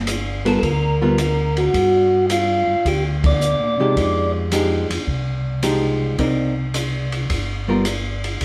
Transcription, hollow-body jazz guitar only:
0.45 G3 B3 F4 A#4
1.02 G3 B3 F4 A#4
3.80 F3 G#3 D#4 G4
4.52 F3 G#3 D#4 G4
5.63 F3 G#3 D#4 G4
6.19 C4 D#4 A#4 D5
7.68 G3 B3 F4 A#4

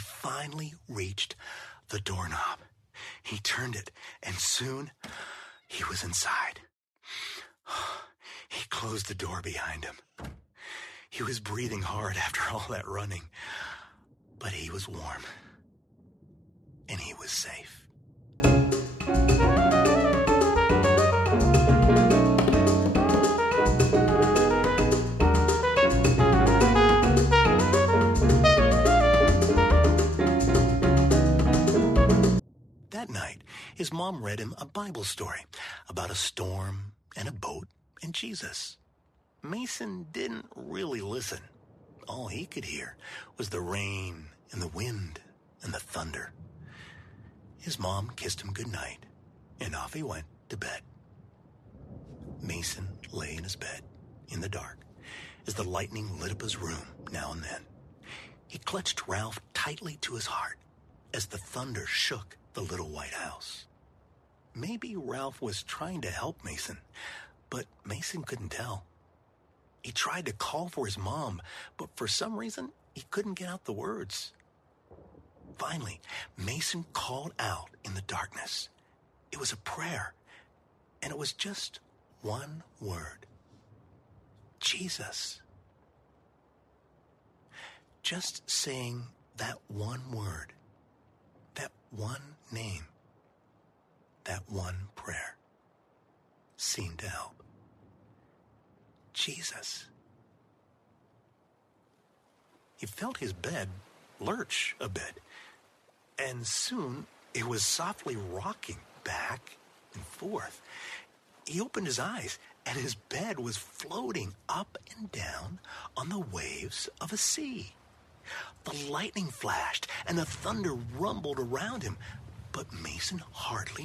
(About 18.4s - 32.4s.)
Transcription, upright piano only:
18.44 C#4 F4 G#4
19.07 C#4 F4 F#4
19.42 C#4 F4 F#4
19.64 C#4 F4 F#4
19.71 C#4 F4 F#4
19.85 C#4 D4 A4
20.27 C#4 D4 A4
20.69 G#3 D4 F#4
21.32 G#3 A#3 F4
21.67 G#3 A#3 F4
21.88 G#3 A#3 F4
21.96 G#3 A#3 F4
22.10 A3 C#4 D#4
22.52 A3 C#4 D#4
22.95 A3 C#4 D#4
23.57 G#3 D#4 F#4
23.93 G#3 D#4 F#4
24.14 G#3 D#4 F#4
24.20 G#3 D#4 F#4
24.34 B3 D#4 G#4
24.77 B3 D#4 G#4
25.20 G#3 D4 F#4
25.83 F#3 C#4 F4
26.18 F#3 C#4 F4
26.39 F#3 C#4 F4
26.46 F#3 C#4 F4
26.60 A#3 B3 F#4
27.02 A#3 B3 F#4
27.44 B3 D#4 F4
27.93 G#3 A#3 F4
28.21 G#3 A#3 F4
28.56 G#3 A#3 F4
28.85 G#3 D4 F4
29.20 G#3 D4 F4
29.49 G#3 D4 F4
29.84 G#3 D4 F4
30.19 F#3 C#4 F4
30.47 F#3 C#4 F4
30.82 F#3 C#4 F4
31.10 E3 B3 D#4
31.45 E3 B3 D#4
31.74 G#3 A#3 E4
32.09 G#3 A#3 E4

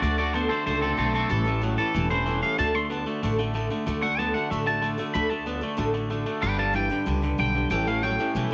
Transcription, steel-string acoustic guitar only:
0.03 D3 A3 D4 F#4 A4
0.17 D4 F#4 A4
0.34 A3 D4 F#4 A4
0.51 A4
0.67 D3 A3 D4 F#4 A4
0.82 D4 F#4 A4
0.97 A3 D4 F#4 A4
1.13 D4 F#4 A4
1.29 A2 E3 G3 C#4 G4 A4
1.44 G3 C#4 G4 A4
1.61 G3 C#4 G4 A4
1.77 G3 C#4 G4 A4
1.94 A2 E3 G3 C#4 G4 A4
2.10 G3 C#4 G4 A4
2.26 G3 C#4 G4 A4
2.42 G3 C#4 G4 A4
2.58 D3 A3 D4 F#4 A4
2.75 D4 A4
2.91 A3 D4 F#4 A4
3.06 D4 F#4 A4
3.23 D3 A3 D4 F#4 A4
3.39 D4 F#4 A4
3.54 A3 D4 F#4 A4
3.70 D4 F#4 A4
3.87 D3 A3 D4 F#4 A4
4.02 D4 F#4 A4
4.19 A3 D4 F#4 A4
4.35 D4 F#4 A4
4.51 D3 A3 D4 F#4 A4
4.67 D4 F#4 A4
4.83 A3 D4 F#4 A4
4.98 D4 F#4 A4
5.14 D3 A3 D4 F#4 A4
5.30 D4 F#4 A4
5.46 A3 D4 F#4 A4
5.61 D4 F#4 A4
5.77 D3 A3 D4 F#4 A4
5.94 D4 F#4 A4
6.10 A3 D4 F#4 A4
6.26 D4 F#4 A4
6.42 G3 D4 G4 B4
6.58 D4 G4 B4
6.74 G3 D4 G4 B4
6.90 D4 G4 B4
7.06 G3 D4 G4 B4
7.22 D4 G4 B4
7.38 G3 D4 G4 B4
7.55 D4 G4 B4
7.70 A2 E3 G3 C#4 G4 A4
7.87 C#4 G4 A4
8.03 G3 C#4 G4 A4
8.19 G3 C#4 G4 A4
8.35 A2 E3 G3 C#4 G4 A4

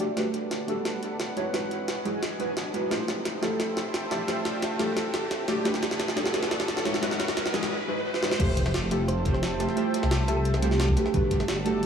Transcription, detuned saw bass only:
0.17 G1
1.11 G1
1.80 E1
2.57 B1
2.91 F1
3.85 F1
4.54 C2
5.65 G1
6.59 G1
7.28 E1
8.40 F1
9.34 F1
10.03 C2
11.14 G1

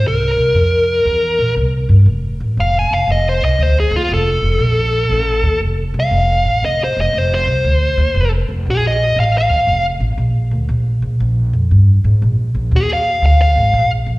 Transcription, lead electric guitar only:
0.08 A#4
2.60 F5
2.79 G#5
2.94 F5
3.12 D#5
3.29 C5
3.45 D#5
3.63 C5
3.80 G#4
3.96 F4
4.14 A4
6.00 F5
6.65 D#5
6.84 C5
7.01 D#5
7.18 C5
7.34 C5
8.70 G#4
8.87 D#5
9.20 F5
9.38 F5
12.76 G#4
12.93 F5
13.26 F5
13.42 F5

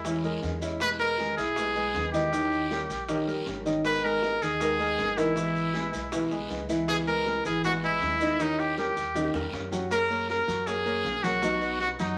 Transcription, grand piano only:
0.05 E3 E4 E5
0.24 G#3 G#4 A#4
0.62 E4 E5
1.00 G#3 G#4 B4
1.19 G#3 G#4 B4
1.38 E4 E5
1.76 G#3 G#4 B4
2.14 D#3 D#4 D#5
2.33 D#3 D#4 D#5
2.71 G3 G4 A#4
3.08 D#3 D#4 D#5
3.27 G3 G4 A#4
3.66 D#3 D#4 D#5
4.04 G#3 G#4 A#4
4.23 G#3 G#4 A#4
4.42 D#3 D#4 D#5
4.80 G#3 G#4 A#4
5.18 E3 E4 E5
5.36 E3 E4 E5
5.75 G#3 G#4 B4
6.13 E3 E4 E5
6.31 G#3 G#4 B4
6.69 E3 E4 E5
7.07 G#3 G#4 B4
7.26 G#3 G#4 B4
7.45 E3 E4 E5
7.83 G#3 G#4 B4
8.22 D#3 D#4 D#5
8.40 D#3 D#4 D#5
8.78 G3 G4 A#4
9.16 D#3 D#4 D#5
9.35 G3 G4 A#4
9.72 F#3 F#4 F#5
10.10 A#3 A#4 C#5
10.48 F#3 F#4 F#5
10.85 A#3 A#4 C#5
11.24 F#3 F#4 F#5
11.42 F#3 F#4
11.62 B3 B4 D#5
12.00 F#3 F#4 F#5

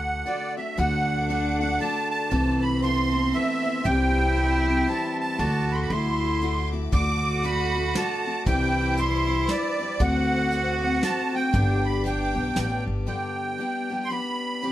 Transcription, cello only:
0.78 D4
2.32 C4
3.85 E4
5.39 F#4
5.91 E4
6.93 F#4
8.46 E4
10.00 F#4
11.53 D4

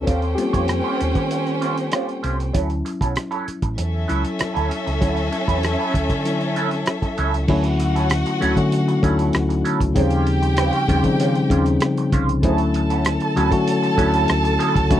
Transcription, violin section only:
0.07 C#4 C5 G5
3.78 C#4 A4 E5
7.49 F#4 F#5
9.96 G4 G5
12.44 A4 A5

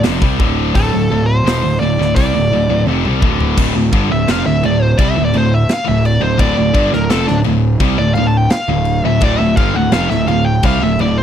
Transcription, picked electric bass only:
0.06 F1
0.22 C2
0.39 D1
0.76 D1
0.94 D1
1.11 D1
1.46 E1
1.64 D1
1.81 D1
1.99 D1
2.17 C2
2.35 D1
2.51 D1
2.69 D1
2.87 F1
3.05 C2
3.22 D1
3.58 D1
3.76 D1
3.93 G1
4.12 D1
4.29 F1
4.46 D1
4.64 D1
4.99 C2
5.17 D1
5.34 D1
5.89 D1
6.22 D1
6.40 D1
6.58 D1
6.75 G1
6.94 D1
7.13 F1
7.30 D1
7.47 D1
7.81 C2
7.99 D1
8.16 D1
8.69 D1
9.05 D1
9.22 D1
9.40 D1
9.57 G1
9.75 D1
9.92 F1
10.10 D1
10.27 D1
10.64 C2
10.81 D1
10.99 D1

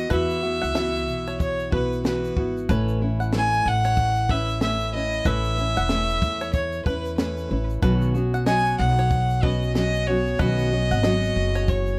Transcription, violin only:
Already playing: D#5
0.13 E5
1.42 C#5
1.74 B4
2.07 B4
3.37 G#5
3.68 F#5
4.31 E5
4.62 E5
4.95 D#5
5.27 E5
6.54 C#5
6.86 B4
7.18 B4
8.47 G#5
8.78 F#5
9.43 D#5
9.76 D#5
10.07 C#5
10.40 D#5
11.69 C#5

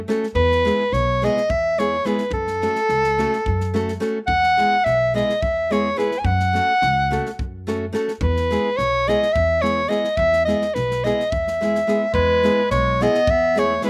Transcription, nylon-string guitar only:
0.08 A3 C#4 F#4 A4
0.65 G#3 B3 E4 G#4
1.22 G#3 B3 E4 G#4
1.78 G#3 B3 E4 G#4
2.05 G#3 B3 E4 G#4
2.62 A3 C#4 F#4 A4
3.18 A3 C#4 F#4 A4
3.74 A3 C#4 F#4 A4
4.00 A3 C#4 F#4 A4
4.57 G#3 B3 E4 G#4
5.14 G#3 B3 E4 G#4
5.70 G#3 B3 E4 G#4
5.96 G#3 B3 E4 G#4
6.53 A3 C#4 F#4 A4
7.11 A3 C#4 F#4 A4
7.67 A3 C#4 F#4 A4
7.93 A3 C#4 F#4 A4
8.50 G#3 B3 E4 G#4
9.08 G#3 B3 E4 G#4
9.62 G#3 B3 E4 G#4
9.88 G#3 B3 E4 G#4
10.47 G#3 B3 E4 G#4
11.04 G#3 B3 E4 G#4
11.61 G#3 B3 E4 G#4
11.87 G#3 B3 E4 G#4
12.43 G#3 B3 E4 G#4
13.01 G#3 B3 E4 G#4
13.55 G#3 B3 E4 G#4
13.82 G#3 B3 E4 G#4

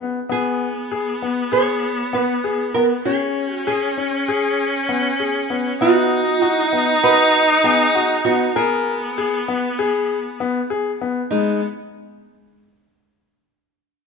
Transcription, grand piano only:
0.00 B3
0.29 B3
0.91 G#4
1.22 B3
1.52 G#4
2.13 B3
2.44 G#4
2.76 B3
3.06 C#4
3.67 G#4
3.98 C#4
4.28 G#4
4.89 B3
5.20 G#4
5.50 B3
5.81 B3
6.42 F#4
6.73 B3
7.03 F#4
7.65 B3
7.95 F#4
8.26 B3
8.56 A#4
9.18 G#4
9.48 B3
9.79 G#4
10.40 B3
10.70 G#4
11.02 B3
11.32 G#3

